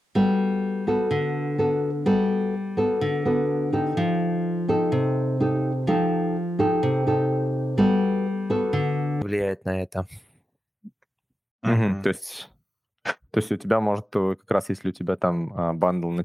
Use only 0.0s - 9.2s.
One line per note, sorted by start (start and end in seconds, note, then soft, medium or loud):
0.15 1.08 G3 medium
0.15 0.83 B3 soft
0.15 0.83 F#4 soft
0.15 0.83 A4 medium
0.87 1.55 B3 medium
0.87 1.55 F#4 medium
0.87 1.55 A4 medium
1.11 2.04 D3 medium
1.58 1.89 B3 soft
1.58 1.89 F#4 medium
1.58 1.90 A4 medium
2.06 2.99 G3 medium
2.06 2.53 B3 medium
2.06 2.54 F#4 medium
2.06 2.54 A4 medium
2.77 3.21 B3 medium
2.77 3.22 F#4 medium
2.77 3.22 A4 medium
3.01 3.94 D3 medium
3.25 3.69 B3 medium
3.25 3.70 F#4 medium
3.25 3.70 A4 medium
3.73 4.64 D#4 medium
3.73 4.65 G4 medium
3.73 4.65 A4 medium
3.97 4.90 F3 medium
4.68 5.36 D#4 medium
4.68 5.36 G4 medium
4.68 5.37 A4 medium
4.92 5.85 C3 medium
5.40 5.71 D#4 medium
5.40 5.71 G4 medium
5.40 5.71 A4 medium
5.87 6.81 F3 medium
5.87 6.35 D#4 medium
5.87 6.35 G4 medium
5.87 6.36 A4 medium
6.59 7.03 D#4 medium
6.59 7.03 G4 medium
6.59 7.03 A4 medium
6.83 7.76 C3 medium
7.07 7.75 D#4 medium
7.07 7.75 G4 medium
7.07 7.75 A4 medium
7.78 8.71 G3 medium
7.78 8.26 B3 soft
7.78 8.26 F#4 medium
7.78 8.26 A4 medium
8.50 9.18 B3 medium
8.50 9.18 F#4 medium
8.50 9.18 A4 medium
8.73 9.22 D3 medium